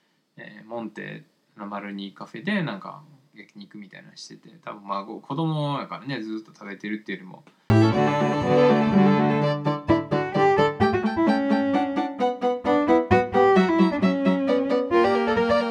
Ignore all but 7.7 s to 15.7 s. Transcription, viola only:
7.71 7.85 E4 medium
7.83 7.95 C#4 soft
7.95 8.09 A3 medium
8.07 8.22 D4 soft
8.20 8.33 A3 soft
8.32 8.43 D4 medium
8.44 8.71 B3 medium
8.69 8.94 A3 medium
8.92 9.17 G3 medium
9.18 9.41 A3 medium
9.42 9.50 D3 medium
9.66 9.74 D3 medium
9.89 9.97 D3 soft
10.12 10.20 D3 medium
10.35 10.43 D3 medium
10.58 10.66 D3 medium
10.81 10.89 A3 medium
11.03 11.11 A3 medium
11.26 11.34 A3 medium
11.49 11.57 A3 medium
11.73 11.81 D4 medium
11.96 12.04 D4 medium
12.19 12.27 B3 medium
12.41 12.49 B3 medium
12.65 12.73 B3 soft
12.87 12.95 B3 medium
13.11 13.19 B3 medium
13.34 13.42 B3 medium
13.56 13.64 F#3 medium
13.79 13.87 F#3 medium
14.02 14.10 F#3 medium
14.25 14.33 F#3 medium
14.47 14.55 B3 medium
14.70 14.78 B3 medium
14.93 15.71 A#3 medium

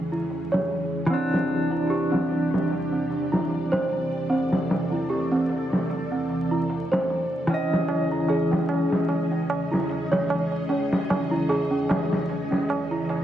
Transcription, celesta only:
0.00 1.12 C#4 medium
0.00 0.12 E4 medium
0.00 1.12 G#4 medium
0.12 0.29 E4 medium
0.52 1.08 C#5 medium
1.10 1.70 C4 medium
1.71 1.88 E4 medium
1.90 2.11 G4 medium
2.12 2.90 C4 medium
2.92 3.30 C4 medium
3.32 3.49 E4 medium
3.72 4.28 C5 medium
4.30 4.90 C4 medium
4.92 5.08 E4 medium
5.10 5.31 G4 medium
5.32 6.10 C4 medium
6.12 6.50 C4 medium
6.51 6.69 E4 medium
6.92 7.48 C5 medium
7.50 8.10 C#4 medium
8.11 8.28 E4 medium
8.29 8.51 G#4 medium
8.52 9.29 C#4 medium
9.31 9.69 C#4 medium
9.71 9.89 E4 medium
10.12 10.68 C#5 medium
10.69 11.29 C#4 medium
11.31 11.48 E4 medium
11.49 11.70 G#4 medium
11.71 12.49 C#4 medium
12.51 12.89 C#4 medium
12.91 13.09 E4 medium

